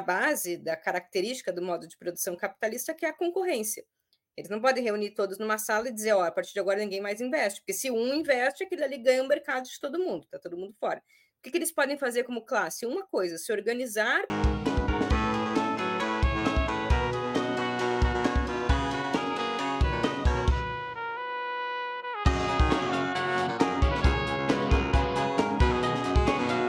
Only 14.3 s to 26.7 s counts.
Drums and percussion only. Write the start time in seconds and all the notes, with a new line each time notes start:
14.44 kick, ride
14.66 snare, ride
14.77 kick
14.88 kick
15.01 snare
15.10 kick, ride
15.34 ride
15.56 snare, ride
15.78 ride
16.00 ride
16.23 kick, ride
16.46 snare, ride
16.56 kick
16.68 ride
16.90 kick, ride
17.13 ride
17.35 snare, ride
17.57 ride
17.79 ride
18.02 kick, ride
18.24 snare, ride
18.36 kick
18.47 ride
18.69 kick, ride
18.91 ride
19.13 snare, ride
19.36 ride
19.59 ride
19.81 kick, ride
20.03 snare, ride
20.25 kick, ride
20.47 kick, crash
22.26 kick, crash
22.39 snare
22.49 closed hi-hat
22.60 kick
22.71 snare, closed hi-hat
22.94 closed hi-hat
23.16 closed hi-hat
23.38 closed hi-hat
23.60 snare, closed hi-hat
23.82 kick, closed hi-hat
23.95 snare
24.04 kick, closed hi-hat
24.27 closed hi-hat
24.49 snare, closed hi-hat
24.71 kick, closed hi-hat
24.94 kick, closed hi-hat
25.16 closed hi-hat
25.38 snare, closed hi-hat
25.60 kick, closed hi-hat
25.83 closed hi-hat
25.95 snare
26.04 closed hi-hat
26.16 kick
26.27 snare, closed hi-hat
26.49 closed hi-hat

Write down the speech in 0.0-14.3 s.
base da característica do modo de produção capitalista, que é a concorrência. Eles não podem reunir todos numa sala e dizer, ó, a partir de agora ninguém mais investe, porque se um investe, aquele ali ganha o mercado de todo mundo, está todo mundo fora. O que, que eles podem fazer como classe? Uma coisa, se organizar